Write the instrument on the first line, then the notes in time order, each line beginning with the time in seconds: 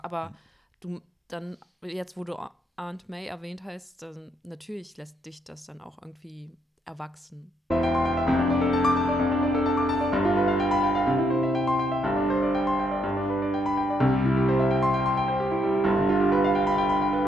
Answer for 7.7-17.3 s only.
grand piano
Already playing: E1 E2 E4 C5 E5 G5 C6
7.72 E5
7.83 G5
7.95 C6
8.05 G5
8.17 E5
8.27 F1 F2
8.39 D4
8.50 D5
8.61 A4
8.73 A5
8.85 D6
8.97 A5
9.09 D5
9.19 F2
9.31 D4
9.43 D5
9.55 A4
9.66 A5
9.77 D6
9.89 A5
10.01 D5
10.12 G1 G2
10.25 F4
10.37 B4
10.48 F5
10.60 G5
10.71 B5
10.83 G5
10.95 F5
11.07 C3
11.18 E4
11.30 C5
11.43 E5
11.55 G5
11.67 C6
11.79 G5
11.91 E5
12.03 G1 G2
12.16 D4
12.30 C5
12.43 D5
12.55 G5
12.67 C6
12.79 G5
12.91 D5
13.03 G2
13.17 D4
13.30 B4
13.42 D5
13.54 G5
13.66 B5
13.77 G5
13.90 D5
14.00 C2 C3
14.13 G3
14.25 E4
14.37 G4
14.49 C5
14.59 E5
14.71 G5
14.82 C6
14.94 G5
15.06 C6
15.17 G5
15.28 C5
15.40 G4
15.51 E4
15.63 G3
15.74 E4
15.84 G1 G2
15.97 D3
16.09 F4
16.20 G4
16.32 B4
16.44 F5
16.55 G5
16.67 B5
16.78 G5
16.89 B5
17.01 G5
17.13 B4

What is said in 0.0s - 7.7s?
Aber du dann, jetzt wo du Aunt May erwähnt hast, dann natürlich lässt dich das dann auch irgendwie erwachsen